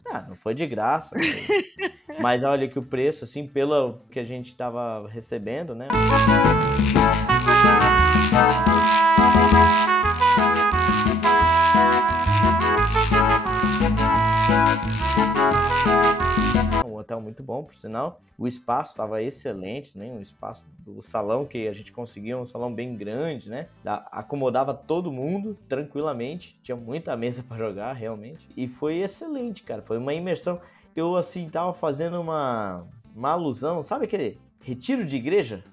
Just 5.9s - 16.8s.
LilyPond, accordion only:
\new Staff \with { instrumentName = "Accordion" } { \time 4/4 \key e \major \tempo 4 = 175 r8 <cis' e' a'>8 <cis' e' b'>8 r4. <cis' e' a'>8 r8 | r8 <b dis' fis'>8 <b dis' a'>8 r4. <b dis' a'>8 r8 | <b e' gis'>8 r4 <b e' gis'>8 <b e' gis'>8 <b e' gis'>8 r4 | r4 <b e' gis'>8 r4. <b e' fis'>8 <b e' gis'>8 |
r4 <b e' fis'>8 r4. <b e' fis'>8 <b e' gis'>8 | r4 <cis' e' a'>8 r4. <cis' e' b'>8 <cis' e' a'>8 | r4 <cis' e' b'>8 r4. <cis' e' a'>8 <cis' e' gis'>8 | r4 <b e' gis'>8 r4. <b e' b'>8 <b e' gis'>8 | }